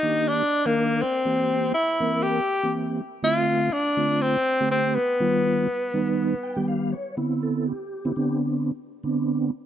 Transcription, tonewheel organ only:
0.03 0.43 D#3 medium
0.03 0.43 A#3 medium
0.03 0.43 D4 medium
0.03 0.43 G4 medium
0.65 1.03 D#3 medium
0.65 1.03 A#3 medium
0.65 1.03 D4 medium
0.65 1.04 A#4 medium
1.25 1.72 E3 medium
1.25 1.73 A#3 medium
1.25 1.73 C4 medium
1.25 1.73 G4 medium
2.00 2.40 E3 medium
2.00 2.40 A#3 medium
2.00 2.40 C4 medium
2.00 2.40 A#4 medium
2.63 3.01 E3 medium
2.63 3.01 A#3 medium
2.63 3.01 C4 medium
2.63 3.01 G4 medium
3.23 3.70 D3 medium
3.23 3.70 A3 medium
3.23 3.70 C4 medium
3.23 3.70 F4 medium
3.97 4.37 D3 medium
3.97 4.37 A3 medium
3.97 4.37 C4 medium
3.97 4.37 F4 medium
4.60 4.98 D3 medium
4.60 4.98 A3 medium
4.60 4.98 C4 medium
4.60 4.98 G4 medium
5.20 5.67 D#3 medium
5.20 5.67 G3 medium
5.20 5.67 B3 medium
5.20 5.67 F4 medium
5.94 6.34 D#3 medium
5.94 6.34 G3 medium
5.94 6.34 B3 medium
5.94 6.34 D#4 medium
6.43 6.66 G5 medium
6.56 6.95 D#3 medium
6.56 6.95 G3 medium
6.56 6.95 B3 medium
6.56 6.95 G4 medium
6.68 6.91 F5 medium
6.92 7.15 C#5 medium
7.17 7.72 D3 medium
7.17 7.72 B3 medium
7.17 7.73 C4 medium
7.17 7.73 E4 medium
7.43 7.66 A4 medium
7.68 8.37 G4 medium
8.05 8.12 D3 medium
8.05 8.12 B3 medium
8.05 8.12 C4 medium
8.05 8.12 E4 medium
8.16 8.71 D3 medium
8.16 8.71 B3 medium
8.16 8.72 C4 medium
8.16 8.72 D4 medium
9.04 9.50 D3 medium
9.04 9.51 B3 medium
9.04 9.50 C4 medium
9.04 9.51 D4 medium

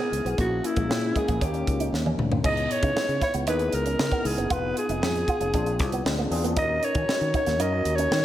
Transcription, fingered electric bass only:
0.12 0.23 C#2 medium
0.25 0.36 B1 medium
0.38 0.59 A#1 loud
0.77 0.87 A#1 medium
0.89 1.11 A#2 medium
1.29 1.39 A#1 medium
1.41 1.62 D#2 medium
1.67 1.88 C#2 medium
1.93 2.14 D#2 medium
2.18 2.39 D2 medium
2.44 2.66 C#2 loud
2.83 2.93 C#3 medium
2.96 muted fingered electric bass stroke soft
3.08 3.19 C#3 medium
3.34 3.47 C#2 medium
3.47 3.68 D#2 medium
3.73 3.94 C#2 medium
3.99 4.10 C#3 medium
4.25 4.35 C#2 medium
4.37 4.48 F#1 medium
4.51 4.72 F1 loud
4.89 5.00 F1 medium
5.02 5.23 F2 loud
5.40 5.51 F1 medium
5.54 5.80 A#1 medium
5.80 6.01 C2 medium
6.05 6.26 D2 medium
6.31 6.57 E2 medium
6.57 6.78 D#2 loud
6.95 7.06 D#3 medium
7.08 muted fingered electric bass stroke soft
7.21 7.31 D#3 medium
7.47 7.60 D#2 medium
7.60 7.81 F#2 medium
7.85 8.06 D#2 medium
8.11 8.21 D#3 medium

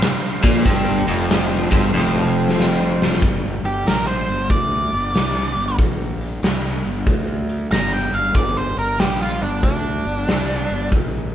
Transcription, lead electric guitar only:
3.65 3.86 G4 medium
3.87 4.07 A#4 medium
4.07 4.49 C5 medium
4.50 5.75 D5 medium
7.72 7.92 A#5 loud
7.94 8.14 G5 medium
8.14 8.35 F5 medium
8.36 8.56 D5 medium
8.57 8.78 C5 medium
8.79 8.99 A#4 medium
8.99 9.20 G4 medium
9.21 9.42 F4 medium
9.42 9.63 D4 medium
9.64 10.88 D4 medium

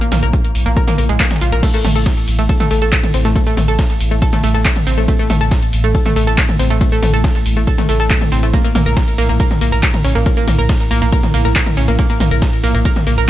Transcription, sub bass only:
0.12 0.22 A#1 loud
0.23 0.33 A#1 medium
0.55 0.65 A#1 loud
0.66 0.76 A#1 medium
0.98 1.09 A#1 loud
1.09 1.20 A#1 medium
1.41 1.52 A#1 loud
1.52 1.63 A#1 medium
1.85 1.95 A1 loud
1.96 2.06 A1 medium
2.28 2.38 A1 loud
2.39 2.49 A1 medium
2.71 2.81 A1 loud
2.82 2.92 A1 medium
3.14 3.24 A1 loud
3.25 3.35 A1 medium
3.57 3.68 A1 loud
3.68 3.79 A1 medium
4.00 4.11 A1 loud
4.11 4.22 A1 medium
4.43 4.54 A1 loud
4.55 4.65 A1 medium
4.87 4.97 A1 loud
4.98 5.08 A1 medium
5.30 5.40 A1 loud
5.41 5.51 A1 medium
5.73 5.83 A1 loud
5.84 5.94 A1 medium
6.16 6.27 A1 loud
6.27 6.38 A1 medium
6.59 6.70 A1 loud
6.70 6.81 A1 medium
7.02 7.13 A1 loud
7.13 7.24 A1 medium
7.46 7.56 A1 loud
7.57 7.67 A1 medium
7.89 7.99 A1 loud
8.00 8.10 A1 medium
8.32 8.42 A1 loud
8.43 8.53 A1 medium
8.75 8.86 A#1 loud
8.86 8.97 A#1 medium
9.18 9.28 A#1 loud
9.29 9.40 A#1 medium
9.61 9.72 A#1 loud
9.72 9.83 A#1 medium
10.05 10.15 A#1 loud
10.16 10.26 A#1 medium
10.48 10.58 A#1 loud
10.59 10.69 A#1 medium
10.91 11.01 A#1 loud
11.02 11.12 A#1 medium
11.34 11.44 A#1 loud
11.45 11.55 A#1 medium
11.77 11.88 A#1 loud
11.88 11.99 A#1 medium
12.20 12.31 A#1 loud
12.31 12.42 A#1 medium
12.63 12.74 A#1 loud
12.74 12.85 A#1 medium
13.07 13.17 A#1 loud
13.18 13.28 A#1 medium

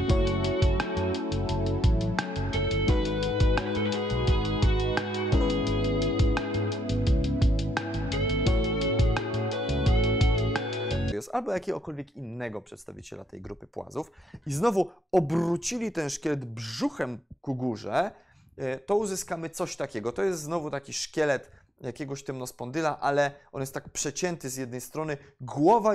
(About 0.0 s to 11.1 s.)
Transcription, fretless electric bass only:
0.09 0.49 F#1 loud
0.62 0.75 F#1 medium
0.79 muted fretless electric bass stroke soft
0.96 1.09 F#2 medium
1.31 1.44 F#1 medium
1.49 1.75 F#1 medium
1.84 2.10 A1 medium
2.36 2.49 F#1 medium
2.54 2.67 F#1 medium
2.71 2.84 G1 medium
2.88 3.28 G#1 medium
3.40 3.54 G#1 medium
3.76 3.89 G#2 medium
4.10 4.24 B1 medium
4.28 4.54 G#1 medium
4.62 4.89 G#1 medium
5.32 5.59 G#1 medium
5.67 6.06 G#1 loud
6.20 6.33 G#2 medium
6.37 muted fretless electric bass stroke soft
6.54 6.67 G#2 medium
6.89 7.02 G#1 medium
7.07 7.33 C#2 medium
7.42 7.68 G#1 medium
7.94 8.07 G#1 medium
8.11 8.24 G1 medium
8.28 8.42 G#1 medium
8.47 8.86 A1 loud
8.99 9.12 A1 medium
9.33 9.46 A2 medium
9.69 9.82 C#2 medium
9.86 10.12 A1 medium
10.21 10.47 A1 medium
10.91 11.12 F1 medium

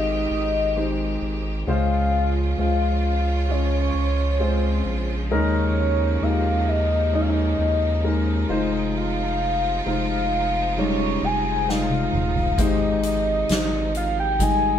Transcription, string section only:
0.00 1.64 D#3 medium
0.00 1.64 G#3 medium
0.00 1.64 C4 medium
0.00 1.64 G4 medium
1.67 8.45 C#3 medium
1.67 14.78 F3 medium
1.67 5.27 C#4 medium
1.67 5.27 F4 medium
5.30 8.45 A#3 medium
5.30 14.78 D#4 medium
8.49 14.78 C3 medium
8.49 12.54 F4 medium

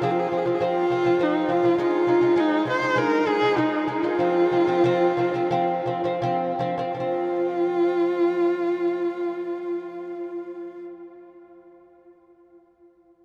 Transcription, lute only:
0.02 0.25 F3 loud
0.02 0.26 C4 loud
0.32 0.43 F3 medium
0.32 0.44 C4 medium
0.46 0.58 F3 medium
0.46 0.58 C4 medium
0.61 0.84 F3 loud
0.61 0.85 C4 loud
0.90 1.02 F3 medium
0.90 1.03 C4 medium
1.05 1.16 F3 medium
1.05 1.17 C4 medium
1.19 1.43 F3 medium
1.19 1.43 C4 loud
1.49 1.60 F3 medium
1.49 1.61 C4 medium
1.63 1.75 F3 medium
1.63 1.76 C4 medium
1.78 2.02 G#3 medium
1.78 2.02 D#4 loud
2.07 2.19 G#3 medium
2.07 2.20 D#4 medium
2.21 2.33 G#3 medium
2.21 2.34 D#4 medium
2.36 2.60 G#3 medium
2.36 2.61 D#4 loud
2.65 2.78 G#3 medium
2.65 2.79 D#4 medium
2.81 2.93 G#3 medium
2.81 2.94 D#4 medium
2.96 3.20 G#3 loud
2.96 3.21 D#4 loud
3.26 3.39 G#3 medium
3.26 3.39 D#4 medium
3.42 3.54 G#3 medium
3.42 3.55 D#4 medium
3.57 3.82 G#3 medium
3.57 3.82 D#4 loud
3.87 4.00 G#3 medium
3.87 4.01 D#4 medium
4.03 4.16 G#3 medium
4.03 4.17 D#4 medium
4.19 4.45 F3 medium
4.19 4.45 C4 loud
4.51 4.65 F3 medium
4.51 4.65 C4 medium
4.67 4.81 F3 medium
4.67 4.81 C4 loud
4.84 5.11 F3 loud
4.84 5.12 C4 loud
5.17 5.31 F3 medium
5.17 5.32 C4 medium
5.34 5.48 F3 medium
5.34 5.49 C4 loud
5.51 5.79 F3 loud
5.51 5.80 C4 loud
5.86 6.01 F3 medium
5.86 6.02 C4 medium
6.04 6.19 F3 medium
6.04 6.20 C4 loud
6.22 6.52 F3 loud
6.22 6.53 C4 loud
6.59 6.75 F3 medium
6.59 6.75 C4 loud
6.78 6.94 F3 medium
6.78 6.94 C4 medium
6.95 11.01 F3 medium
7.00 11.06 C4 medium

